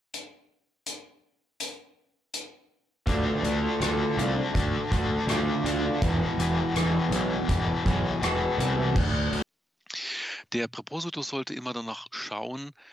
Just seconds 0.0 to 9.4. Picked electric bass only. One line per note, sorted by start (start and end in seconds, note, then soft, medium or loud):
3.07 3.29 D2 medium
3.43 3.66 D2 medium
3.80 4.03 D2 medium
4.17 4.40 C2 medium
4.55 4.77 D2 medium
4.92 5.14 D2 medium
5.27 5.50 D2 medium
5.64 5.87 D2 medium
6.02 6.24 E1 medium
6.38 6.60 E1 medium
6.74 6.97 E1 medium
7.10 7.33 B1 medium
7.49 7.71 E1 medium
7.85 8.08 B1 medium
8.23 8.45 E1 medium
8.58 8.95 C2 medium
8.95 9.28 D2 medium
9.33 9.43 D2 medium